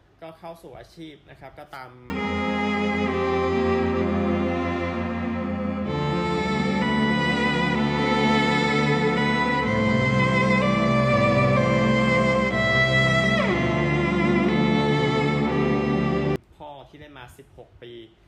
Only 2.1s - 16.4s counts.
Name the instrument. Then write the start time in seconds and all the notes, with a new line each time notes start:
cello
2.15 F2 G#3 C4 G#4
3.08 C4 G4
3.54 A#3
3.94 G4
4.00 G#3 F4
4.47 C4
4.93 A#3
5.41 G#3
5.87 D2 D3 F3 A4
6.13 F3
6.34 G3 A3
6.60 C4
6.81 A3 B4
7.07 F3
7.29 D3 B3
7.53 F3
7.74 A3 A4
7.99 C4
8.22 A3
8.46 F3
8.69 D3
8.94 F3
9.17 A3 B4
9.44 C4
9.63 C2 A2 A3 C5
9.92 C3
10.10 G3
10.16 E3
10.40 A3
10.59 A3 D5
10.64 E3
10.87 C3
11.08 A2 B3
11.34 C3
11.55 E3 A3 C5
11.81 A3
12.05 E3
12.28 C3
12.52 A2 G3 E5
12.76 C3
13.02 E3
13.25 A3
13.49 D2 B2 F3 F4
13.75 D3
13.99 F3 G3
14.25 B3
14.46 F3 A3 A4
14.74 D3
14.98 B2
15.22 D3
15.46 F3 B3 G4
15.72 B3
15.96 F3 D4
16.22 D3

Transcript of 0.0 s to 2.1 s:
ก็เข้าสู่อาชีพนะครับ ก็ตาม